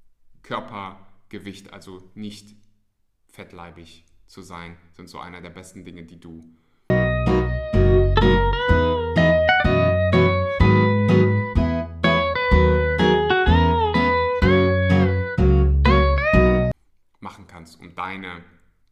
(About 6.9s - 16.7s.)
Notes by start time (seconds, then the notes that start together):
Already playing: B1 B2 F#3 A#3 D#4 F#4 D#5
7.26 B2 F#3 A#3 D#4 F#4
7.73 F#1 B2 F#3 A#3 D#4 F#4
8.17 B2 F#3 A4
8.22 A#3 D#4 F#4 A#4
8.53 B4
8.68 E2 E3 B3 D#4 G#4
8.99 A#4
9.16 E3 B3 D#4 G#4 D#5
9.49 F#5
9.60 D5
9.64 F#2 B2 E3 B3 C#4 F#4 D#5
10.12 B2 E3 B3 C#4 F#4 C#5
10.59 G#2 D#3 F#3 B3 D#4 G#4 B4
11.08 D#3 F#3 B3 D#4 G#4
11.55 E2 E3 B3 E4 G#4
12.03 E3 B3 E4 G#4 C#5
12.35 B4
12.51 D#2 D#3 F#3 B3 D#4 A#4
12.98 D#3 F#3 B3 D#4 G#4 A#4
13.30 F#4
13.46 E2 E3 B3 C#4 G#4 A#4
13.94 E3 B3 C#4 G#4 B4
14.42 F#2 C#3 F#3 A#3 C#4 F#4 C#5
14.90 C#3 F#3 A#3 C#4 F#4
15.07 B4
15.37 C#2 C#3 F#3 A#3 C#4 F#4
15.85 C#3 F#3 A#3 C#4 F#4 C#5
16.18 D#5
16.33 B1 B2 F#3 A#3 D#4 F#4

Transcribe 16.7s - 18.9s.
machen kannst, um deine